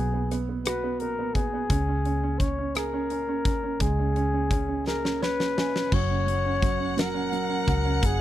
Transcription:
0.00 1.66 B1 medium
0.00 1.66 F#3 medium
0.00 0.14 B3 medium
0.00 0.62 F#4 medium
0.00 0.38 G#4 medium
0.14 0.30 B3 soft
0.31 0.48 B3 medium
0.31 cross-stick soft
0.31 closed hi-hat soft
0.49 0.82 B3 soft
0.65 1.68 F#4 medium
0.65 1.01 B4 medium
0.65 cross-stick loud
0.65 closed hi-hat medium
0.84 1.00 B3 medium
1.00 1.18 B3 soft
1.00 1.36 A#4 medium
1.00 closed hi-hat soft
1.19 1.35 B3 medium
1.34 1.52 B3 soft
1.34 2.41 G#4 medium
1.34 kick medium
1.34 closed hi-hat soft
1.54 1.70 B3 soft
1.70 3.76 C#2 medium
1.70 1.87 C#4 medium
1.70 kick loud
1.70 closed hi-hat medium
1.89 2.04 C#4 medium
2.05 2.22 C#4 medium
2.05 closed hi-hat soft
2.23 2.40 C#4 medium
2.39 2.57 C#4 medium
2.39 2.77 C#5 medium
2.39 kick medium
2.39 closed hi-hat medium
2.59 2.92 C#4 medium
2.75 4.82 G#4 medium
2.75 3.83 A#4 medium
2.75 cross-stick loud
2.75 closed hi-hat medium
2.94 3.10 C#4 medium
3.10 3.27 C#4 soft
3.10 closed hi-hat soft
3.29 3.45 C#4 medium
3.45 3.62 C#4 medium
3.45 kick loud
3.45 closed hi-hat soft
3.63 3.97 C#4 soft
3.80 5.88 C#2 loud
3.80 5.88 G#3 medium
3.80 4.86 G#4 medium
3.80 kick loud
3.80 closed hi-hat medium
3.99 4.14 C#4 soft
4.16 4.32 C#4 medium
4.16 closed hi-hat soft
4.34 4.50 C#4 soft
4.51 4.67 C#4 medium
4.51 kick loud
4.51 cross-stick soft
4.51 closed hi-hat medium
4.68 5.03 C#4 soft
4.87 5.89 G#4 medium
4.87 5.19 A#4 medium
4.87 snare medium
5.05 5.21 C#4 medium
5.05 snare medium
5.22 5.39 C#4 soft
5.22 5.95 B4 loud
5.22 5.55 C#5 medium
5.22 snare medium
5.40 5.57 C#4 soft
5.40 snare medium
5.58 5.74 C#4 medium
5.58 5.90 G#5 medium
5.58 snare medium
5.76 5.92 C#4 medium
5.76 snare medium
5.92 7.64 F#1 medium
5.92 6.25 F#3 medium
5.92 7.01 C#5 loud
5.92 8.21 F#5 loud
5.92 kick loud
5.92 crash loud
6.10 6.44 C#4 soft
6.27 6.61 F#3 soft
6.27 closed hi-hat medium
6.45 6.78 C#4 medium
6.62 6.96 F#3 medium
6.62 kick loud
6.62 closed hi-hat medium
6.80 7.13 C#4 medium
6.97 7.31 F#3 medium
6.97 8.07 A#4 loud
6.97 snare loud
6.97 closed hi-hat medium
7.14 7.48 C#4 medium
7.32 7.66 F#3 medium
7.32 closed hi-hat soft
7.50 7.83 C#4 medium
7.67 8.01 C#2 medium
7.67 8.21 F#3 medium
7.67 kick loud
7.67 closed hi-hat soft
7.85 8.17 C#4 medium
8.02 8.21 F#1 loud
8.02 8.21 C#3 medium
8.02 8.21 G#4 loud
8.02 kick loud
8.02 closed hi-hat medium

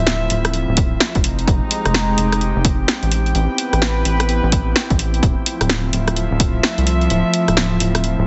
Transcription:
0.00 0.29 D1 loud
0.00 2.00 F3 medium
0.00 1.21 A3 medium
0.00 8.26 C4 medium
0.00 1.21 E4 medium
0.00 1.21 F4 medium
0.00 1.24 E5 medium
0.07 snare loud
0.30 0.66 D1 medium
0.30 open hi-hat medium
0.45 cross-stick medium
0.45 closed hi-hat medium
0.54 closed hi-hat medium
0.68 0.99 D1 loud
0.77 kick loud
0.77 open hi-hat loud
1.00 snare loud
1.00 closed hi-hat medium
1.15 1.46 F1 medium
1.15 kick loud
1.15 closed hi-hat soft
1.24 3.10 G#3 medium
1.24 3.10 D#4 medium
1.24 3.12 D#4 medium
1.24 5.19 G4 medium
1.24 open hi-hat medium
1.39 closed hi-hat soft
1.47 1.61 F1 loud
1.47 3.12 G#3 medium
1.47 kick loud
1.47 closed hi-hat medium
1.71 open hi-hat loud
1.85 2.16 F1 medium
1.85 cross-stick medium
1.85 closed hi-hat medium
1.94 6.39 G5 medium
1.94 snare loud
2.18 2.53 F1 medium
2.18 open hi-hat medium
2.32 cross-stick medium
2.32 closed hi-hat medium
2.41 closed hi-hat medium
2.56 2.87 F1 loud
2.65 kick loud
2.65 open hi-hat loud
2.88 snare loud
2.88 closed hi-hat medium
3.03 3.33 A1 medium
3.03 closed hi-hat soft
3.11 5.20 B3 medium
3.11 8.26 E4 medium
3.11 open hi-hat medium
3.26 closed hi-hat soft
3.35 3.48 A1 loud
3.35 closed hi-hat medium
3.40 5.23 B4 medium
3.58 open hi-hat loud
3.73 4.04 A1 medium
3.73 cross-stick medium
3.73 closed hi-hat medium
3.82 snare loud
4.05 4.41 A1 medium
4.05 open hi-hat medium
4.20 cross-stick medium
4.20 closed hi-hat medium
4.29 closed hi-hat medium
4.43 4.74 A1 loud
4.52 kick loud
4.52 open hi-hat loud
4.76 snare loud
4.76 closed hi-hat medium
4.90 5.21 A1 medium
4.90 kick loud
4.90 closed hi-hat medium
4.99 open hi-hat medium
5.14 closed hi-hat soft
5.22 5.36 D1 medium
5.22 8.26 A3 medium
5.22 8.26 F4 medium
5.22 kick loud
5.22 closed hi-hat medium
5.46 8.26 F3 medium
5.46 open hi-hat loud
5.61 5.91 D1 loud
5.61 cross-stick medium
5.61 closed hi-hat medium
5.70 snare loud
5.91 6.28 D1 medium
5.91 8.26 E5 medium
5.91 open hi-hat medium
6.08 cross-stick medium
6.08 closed hi-hat medium
6.16 closed hi-hat medium
6.31 6.62 D1 loud
6.40 kick loud
6.40 open hi-hat loud
6.63 snare loud
6.63 closed hi-hat medium
6.78 7.09 C2 medium
6.78 closed hi-hat medium
6.87 open hi-hat medium
7.01 closed hi-hat soft
7.10 7.23 D1 loud
7.10 closed hi-hat medium
7.34 open hi-hat loud
7.48 7.79 D1 medium
7.48 cross-stick medium
7.48 closed hi-hat medium
7.57 snare loud
7.80 8.16 D1 medium
7.80 open hi-hat medium
7.95 cross-stick medium
7.95 closed hi-hat medium
8.04 closed hi-hat medium
8.18 8.26 D1 loud

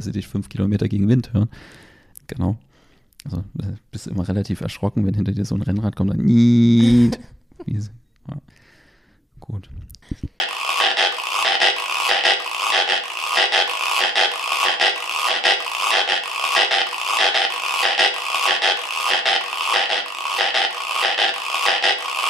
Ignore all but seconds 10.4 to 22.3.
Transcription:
10.49 long guiro medium
10.80 short guiro medium
10.97 short guiro medium
11.12 long guiro medium
11.45 short guiro medium
11.60 short guiro medium
11.76 long guiro medium
12.09 short guiro medium
12.24 short guiro medium
12.40 long guiro medium
12.72 short guiro medium
12.88 short guiro medium
13.04 long guiro medium
13.36 short guiro medium
13.52 short guiro medium
13.68 long guiro medium
13.99 short guiro medium
14.15 short guiro medium
14.32 long guiro medium
14.64 short guiro medium
14.80 short guiro medium
14.96 long guiro medium
15.28 short guiro medium
15.44 short guiro medium
15.60 long guiro medium
15.91 short guiro medium
16.08 short guiro medium
16.24 long guiro medium
16.55 short guiro medium
16.71 short guiro medium
16.87 long guiro medium
17.19 short guiro medium
17.34 short guiro medium
17.50 long guiro medium
17.83 short guiro medium
17.98 short guiro medium
18.14 long guiro medium
18.46 short guiro medium
18.62 short guiro medium
18.77 long guiro medium
19.09 short guiro medium
19.26 short guiro medium
19.41 long guiro medium
19.73 short guiro medium
19.89 short guiro medium
20.06 long guiro medium
20.38 short guiro medium
20.54 short guiro medium
20.71 long guiro medium
21.02 short guiro medium
21.18 short guiro medium
21.34 long guiro medium
21.66 short guiro medium
21.82 short guiro medium
21.98 long guiro medium

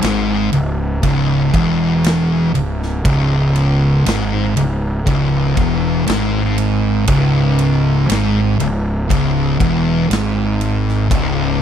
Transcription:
0.01 0.50 G#1 medium
0.01 0.51 G#2 loud
0.01 snare loud
0.01 ride loud
0.52 1.00 C#1 medium
0.52 0.93 C#2 medium
0.52 ride medium
1.03 1.50 C#1 medium
1.03 1.52 C#2 loud
1.03 kick loud
1.03 ride medium
1.53 2.51 E1 medium
1.53 2.53 E2 loud
1.53 kick loud
1.53 ride medium
2.04 snare loud
2.04 ride medium
2.54 3.02 C#1 medium
2.54 2.95 C#2 medium
2.54 ride medium
2.83 snare soft
3.05 4.02 C#1 loud
3.05 4.04 C#2 loud
3.05 kick loud
3.05 ride loud
3.56 ride medium
4.06 4.53 G#1 medium
4.06 4.55 G#2 loud
4.06 snare loud
4.06 ride loud
4.56 5.04 C#1 medium
4.56 4.97 C#2 medium
4.56 ride medium
5.06 5.54 C#1 loud
5.06 5.55 C#2 loud
5.06 kick loud
5.06 ride loud
5.57 6.04 E1 medium
5.57 6.06 E2 loud
5.57 kick loud
5.57 ride medium
6.06 7.05 G#1 medium
6.06 7.06 G#2 loud
6.06 snare loud
6.06 ride loud
6.58 ride medium
7.07 8.05 C#1 loud
7.07 8.07 C#2 loud
7.07 kick loud
7.07 ride loud
7.59 ride medium
8.09 8.56 G#1 medium
8.09 8.58 G#2 loud
8.09 snare loud
8.09 ride loud
8.60 9.06 C#1 medium
8.60 9.00 C#2 medium
8.60 ride medium
9.09 9.57 C#1 medium
9.09 9.58 C#2 loud
9.09 kick loud
9.09 ride medium
9.59 10.07 E1 medium
9.59 10.08 E2 loud
9.59 kick loud
9.59 ride medium
10.10 11.07 G#1 medium
10.10 11.09 G#2 loud
10.10 snare loud
10.10 ride loud
10.61 ride medium
10.89 snare soft
11.10 11.61 C#1 loud
11.10 11.61 C#2 medium
11.10 kick loud
11.10 ride medium

